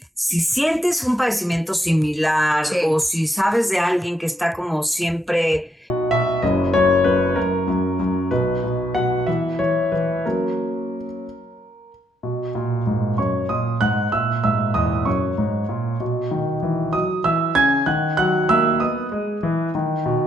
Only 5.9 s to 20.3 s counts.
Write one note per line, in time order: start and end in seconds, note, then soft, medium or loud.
5.90 6.12 B2 medium
5.90 6.39 D#4 soft
5.90 6.39 F#4 soft
5.90 6.11 F#5 medium
6.11 6.42 B2 medium
6.11 6.42 E5 loud
6.42 6.73 F#1 medium
6.42 6.73 F#2 medium
6.42 8.28 C#4 soft
6.42 8.28 E4 soft
6.42 6.74 D#5 medium
6.74 7.03 F#2 medium
6.74 7.05 C#5 loud
7.04 7.34 F#2 medium
7.04 7.36 B4 medium
7.36 7.66 F#2 medium
7.36 8.31 A#4 medium
7.68 7.98 F#2 medium
8.00 8.30 F#2 medium
8.31 8.62 B1 soft
8.31 8.62 B2 soft
8.31 9.23 B3 soft
8.31 9.23 D#4 soft
8.31 8.94 B4 medium
8.63 8.93 B2 medium
8.95 9.26 B2 soft
8.95 9.27 F#5 medium
9.27 9.58 E3 soft
9.27 10.21 B3 soft
9.27 10.21 E4 soft
9.27 9.59 E5 medium
9.59 9.91 E3 soft
9.59 9.92 C#5 medium
9.92 10.24 E3 soft
9.92 10.25 B4 medium
10.25 10.95 F#3 soft
10.25 11.05 A#3 soft
10.25 11.05 C#4 soft
10.25 11.91 A#4 medium
12.23 12.49 B2 soft
12.55 12.80 A#2 medium
12.87 13.12 G#2 medium
13.18 13.43 F#2 soft
13.18 13.48 C#5 soft
13.18 13.49 C#6 medium
13.49 13.75 A#2 soft
13.49 13.79 D#5 soft
13.49 13.81 D#6 medium
13.81 14.06 G#2 medium
13.81 14.10 F#5 medium
13.81 14.12 F#6 medium
14.12 14.37 A#2 medium
14.12 14.42 E5 medium
14.12 14.42 E6 medium
14.44 14.69 G#2 medium
14.44 14.73 E5 medium
14.44 14.75 E6 medium
14.74 15.00 E2 medium
14.74 15.04 D#5 medium
14.74 15.06 D#6 medium
15.05 15.31 F#2 soft
15.05 15.97 C#5 soft
15.05 16.00 C#6 medium
15.38 15.63 G#2 medium
15.69 15.94 A#2 medium
16.00 16.25 B2 medium
16.31 16.56 D#3 medium
16.63 16.88 E3 medium
16.93 17.19 F#3 soft
16.93 17.23 D#5 soft
16.93 17.24 D#6 medium
17.24 17.50 E3 medium
17.24 17.54 E5 medium
17.24 17.56 E6 medium
17.55 17.81 C#3 medium
17.55 17.85 G#5 medium
17.55 17.87 G#6 loud
17.86 18.12 D#3 medium
17.86 18.16 F#5 medium
17.86 18.16 F#6 medium
18.17 18.43 F#3 medium
18.17 18.47 F#5 medium
18.17 18.49 F#6 medium
18.49 18.74 A#3 medium
18.49 18.79 E5 medium
18.49 18.80 E6 loud
18.80 19.05 B3 medium
18.80 19.70 D#5 medium
18.80 19.74 D#6 medium
19.12 19.37 G#3 medium
19.43 19.68 E3 medium
19.75 19.99 D#3 medium
20.06 20.26 B2 medium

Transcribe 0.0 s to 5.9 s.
si sientes un padecimiento similar o si sabes de alguien que está como siempre